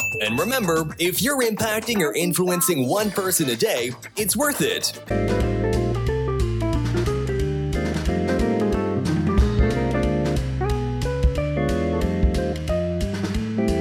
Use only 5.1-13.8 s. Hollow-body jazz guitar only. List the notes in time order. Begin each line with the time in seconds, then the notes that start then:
5.10 D5
5.30 B4
5.44 C5
5.64 A4
5.76 F4
5.95 G4
6.09 A4
6.28 G4
6.41 F4
6.62 E4
6.75 D4
6.94 F4
7.07 G#4
7.29 G4
8.29 C4 C5
8.41 A#3 A#4
8.61 G#3 G#4
8.74 A3 A4
8.96 C3 C4
9.08 D#3 D#4
9.29 G3 G4
9.42 G#3 G#4
9.63 A3 A4
9.76 A#3 A#4
9.94 D4 D5
10.61 G#4
11.05 B4
11.38 D5
11.93 A4
12.38 C5
12.69 D#5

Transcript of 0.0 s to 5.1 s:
And remember, if you're impacting or influencing one person a day, it's worth it.